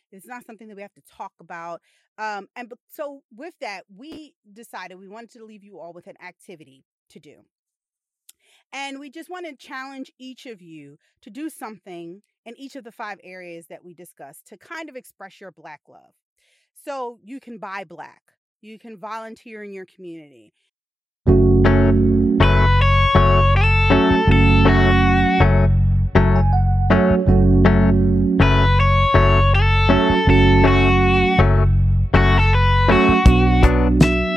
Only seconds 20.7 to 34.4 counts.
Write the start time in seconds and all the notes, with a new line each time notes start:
21.27 F#1 F#3 A3 C#4 F#4
21.65 F#2 F#3 A3 C#4
22.40 F#1 F#2 F#3 A3 C#4 B4
22.82 C#5
23.15 F#1 F#2 F#3 A3 C#4
23.57 A4
23.90 F#2 F#3 A3 C#4 F#4
24.11 muted fingered electric bass stroke
24.27 F#1 F#3 A3 C#4 F#4
24.32 A4
24.65 F#2 F#3 A3 C#4 F#4
25.40 F#1 F#2 F#3 A3 C#4
26.15 F#1 F#2 F#3 A3 C#4 A5
26.36 G#5
26.53 F#5
26.90 F#2 F#3 A3 C#4 F#4 C#5
27.10 muted fingered electric bass stroke
27.27 F#1 F#3 A3 C#4 F#4
27.65 F#2 F#3 A3 C#4
28.40 F#1 F#2 F#3 A3 C#4 B4
28.80 C#5
29.14 F#1 F#2 F#3 A3 C#4
29.55 A4
29.89 F#2 F#3 A3 C#4 F#4
30.10 muted fingered electric bass stroke
30.27 F#1 F#3 A3 C#4 F#4 A4
30.64 F#2 F#3 A3 C#4 F#4
31.39 F#1 F#2 F#3 A3 C#4
32.14 F#1 F#2 F#3 A3 C#4 F#4
32.38 A4
32.55 B4
32.88 F#2 F#3 A3 C#4 F#4
33.09 muted fingered electric bass stroke
33.26 B1 F#3 B3 D4 F#4, kick, closed hi-hat
33.63 B2 F#3 B3 D4, kick, closed hi-hat
34.00 E5, snare, closed hi-hat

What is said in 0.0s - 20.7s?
It's not something that we have to talk about um and so with that we decided we wanted to leave you all with an activity to do. And we just want to challenge each of you to do something in each of the five areas that we discussed to kind of express your Black love. So you can buy Black, you can volunteer in your community,